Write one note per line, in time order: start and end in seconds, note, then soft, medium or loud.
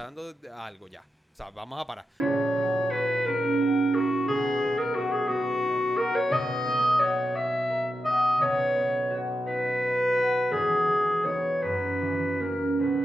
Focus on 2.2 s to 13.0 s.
2.20 4.31 A#1 medium
2.20 4.31 A#2 medium
2.20 3.26 C#4 medium
2.20 2.91 E4 medium
2.20 2.92 C#5 loud
2.56 6.46 F#3 medium
2.91 3.93 E4 medium
2.91 3.27 B4 loud
3.26 4.31 C#4 medium
3.26 3.96 A#4 loud
3.61 4.95 F#4 medium
3.94 4.31 E4 medium
3.94 4.27 F#4 loud
4.28 6.29 B1 medium
4.28 6.29 B2 medium
4.28 4.80 G#4 loud
4.63 5.28 B3 medium
4.78 4.96 A#4 loud
4.95 5.13 F#4 medium
4.95 5.95 F#4 medium
5.12 5.29 G#4 medium
5.28 6.34 B3 medium
5.28 5.99 F#4 loud
5.63 6.34 D#4 medium
5.96 6.98 F#4 medium
5.96 6.17 A#4 loud
6.15 6.34 C#5 loud
6.30 8.38 B1 medium
6.30 8.40 B2 medium
6.30 7.01 D#5 loud
6.66 8.43 A#3 medium
6.99 8.04 F#4 medium
6.99 7.37 C#5 loud
7.34 8.43 C#5 medium
7.34 7.88 E5 loud
7.70 8.43 A#4 medium
8.05 9.09 F#4 medium
8.05 8.40 D#5 loud
8.39 10.54 B1 medium
8.39 10.54 B2 medium
8.39 9.18 C#5 loud
8.75 11.23 B3 medium
9.10 10.15 F#4 medium
9.46 11.23 D#4 medium
9.46 10.54 B4 loud
9.81 11.66 B4 medium
10.16 10.54 F#4 medium
10.51 11.65 E1 medium
10.51 11.65 E2 medium
10.51 11.27 G#4 medium
10.87 11.65 E3 soft
11.24 11.65 B3 soft
11.24 11.66 D#4 soft
11.24 11.64 C#5 medium
11.62 12.83 F#2 medium
11.62 12.42 B4 medium
12.01 12.84 E3 soft
12.40 12.84 A#3 soft
12.40 12.84 C#4 soft
12.40 12.80 A#4 medium
12.79 13.05 B1 soft
12.79 13.05 B2 medium
12.79 13.05 B4 medium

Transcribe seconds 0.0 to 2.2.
está dando algo ya. O sea, vamos a parar.